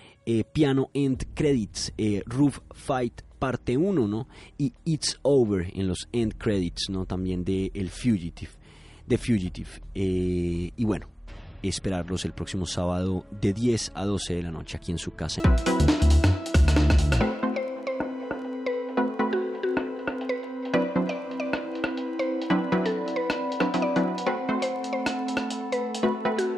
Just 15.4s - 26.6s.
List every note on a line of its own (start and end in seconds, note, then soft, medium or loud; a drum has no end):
15.40 17.22 E4 medium
15.40 17.22 E5 medium
15.44 15.54 F#3 medium
15.44 15.54 C4 medium
15.44 15.54 E4 medium
15.44 15.54 B4 loud
15.44 kick loud
15.58 closed hi-hat soft
15.66 17.19 F#3 loud
15.66 17.19 C4 medium
15.66 17.19 E4 medium
15.66 17.19 B4 loud
15.66 open hi-hat loud
15.80 15.86 D2 loud
15.80 closed hi-hat medium
15.88 snare loud
16.02 16.17 D2 loud
16.02 closed hi-hat medium
16.10 open hi-hat loud
16.24 16.30 F#2 medium
16.24 cross-stick medium
16.24 snare medium
16.24 closed hi-hat medium
16.46 closed hi-hat medium
16.54 17.13 D2 medium
16.54 kick loud
16.54 cross-stick medium
16.54 open hi-hat loud
16.68 cross-stick medium
16.68 closed hi-hat medium
16.76 cross-stick medium
16.76 snare loud
16.90 kick loud
16.90 cross-stick medium
16.90 closed hi-hat soft
16.98 open hi-hat loud
17.12 17.18 A1 medium
17.12 cross-stick medium
17.12 closed hi-hat medium
17.20 17.30 A3 medium
17.20 24.27 C4 medium
17.20 17.30 C4 medium
17.20 26.57 C4 medium
17.20 17.30 F#4 medium
17.20 24.27 B4 medium
17.20 17.30 B4 loud
17.20 17.42 C5 medium
17.20 crash medium
17.41 17.52 A3 medium
17.41 17.52 C4 medium
17.41 17.52 F#4 medium
17.41 21.21 A4 medium
17.41 17.52 C5 medium
17.56 17.76 C5 medium
17.56 closed hi-hat medium
17.78 closed hi-hat soft
17.87 18.15 C5 medium
18.00 26.57 B5 medium
18.00 cross-stick medium
18.00 closed hi-hat medium
18.22 closed hi-hat soft
18.31 cross-stick medium
18.45 closed hi-hat medium
18.66 18.87 B4 medium
18.66 closed hi-hat soft
18.71 26.57 F#5 medium
18.89 closed hi-hat medium
18.97 19.07 A3 medium
18.97 19.07 C4 medium
18.97 19.07 F#4 medium
18.97 19.07 B4 medium
19.19 20.50 A3 medium
19.19 20.50 C4 medium
19.19 20.50 F#4 medium
19.19 20.50 B4 loud
19.33 19.53 F#4 medium
19.33 closed hi-hat medium
19.55 closed hi-hat soft
19.63 19.84 F#4 medium
19.77 cross-stick medium
19.77 closed hi-hat medium
19.99 closed hi-hat soft
20.08 cross-stick medium
20.21 closed hi-hat medium
20.29 20.58 B4 medium
20.43 closed hi-hat soft
20.65 closed hi-hat medium
20.73 20.83 F#3 medium
20.73 20.83 C4 medium
20.73 20.83 D4 medium
20.73 20.83 E4 medium
20.73 20.83 B4 loud
20.73 20.94 D5 medium
20.81 25.59 E4 medium
20.96 21.05 F#3 medium
20.96 21.05 C4 medium
20.96 21.05 D4 medium
20.96 21.05 E4 medium
20.96 21.05 C5 medium
21.09 21.29 D5 medium
21.09 closed hi-hat medium
21.31 closed hi-hat soft
21.40 21.68 D5 medium
21.53 cross-stick medium
21.53 closed hi-hat medium
21.75 closed hi-hat soft
21.81 25.57 D5 medium
21.81 cross-stick medium
21.97 closed hi-hat medium
22.19 22.40 C5 medium
22.19 closed hi-hat soft
22.42 closed hi-hat medium
22.50 22.60 F#3 medium
22.50 22.60 C4 medium
22.50 22.60 D4 medium
22.50 22.60 E4 medium
22.50 22.60 B4 loud
22.72 23.59 F#3 medium
22.72 23.59 C4 medium
22.72 23.59 D4 medium
22.72 23.59 E4 medium
22.72 23.59 B4 loud
22.85 23.06 A4 medium
22.85 closed hi-hat medium
23.08 closed hi-hat soft
23.16 23.37 B4 medium
23.30 cross-stick medium
23.30 closed hi-hat medium
23.52 closed hi-hat soft
23.60 23.70 F#3 medium
23.60 23.70 C4 medium
23.60 23.70 D4 medium
23.60 23.70 E4 medium
23.60 23.70 B4 medium
23.60 cross-stick medium
23.74 23.84 F#3 medium
23.74 23.84 C4 medium
23.74 23.84 D4 medium
23.74 23.84 E4 medium
23.74 23.84 B4 medium
23.74 closed hi-hat medium
23.82 24.11 D5 medium
23.96 24.24 F#3 medium
23.96 24.24 C4 medium
23.96 24.24 D4 medium
23.96 24.24 E4 medium
23.96 24.24 B4 medium
23.96 closed hi-hat soft
24.18 closed hi-hat medium
24.26 24.36 A3 medium
24.26 26.57 A3 medium
24.26 24.36 C4 medium
24.26 24.36 F#4 medium
24.26 26.57 A4 medium
24.26 24.36 B4 loud
24.26 24.47 C5 medium
24.49 24.58 A3 medium
24.49 24.58 C4 medium
24.49 24.58 F#4 medium
24.49 24.58 C5 medium
24.62 26.57 A4 medium
24.62 24.82 C5 medium
24.62 closed hi-hat medium
24.84 closed hi-hat medium
24.93 25.21 C5 medium
25.06 cross-stick medium
25.06 closed hi-hat medium
25.28 closed hi-hat soft
25.37 cross-stick medium
25.50 closed hi-hat medium
25.72 25.93 B4 medium
25.72 closed hi-hat soft
25.94 closed hi-hat medium
26.03 26.13 A3 medium
26.03 26.13 C4 medium
26.03 26.13 F#4 medium
26.03 26.13 B4 loud
26.25 26.57 A3 medium
26.25 26.57 C4 medium
26.25 26.57 F#4 medium
26.25 26.57 B4 loud
26.38 26.57 F#4 medium
26.38 closed hi-hat medium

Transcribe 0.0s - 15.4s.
eh, Piano End Credits, eh, Roof Fight parte 1, ¿no? Y It's Over en los End Credits, ¿no? También de El Fugitive. The Fugitive. Eh, y bueno, esperarlos el próximo sábado de 10 a 12 de la noche aquí en su casa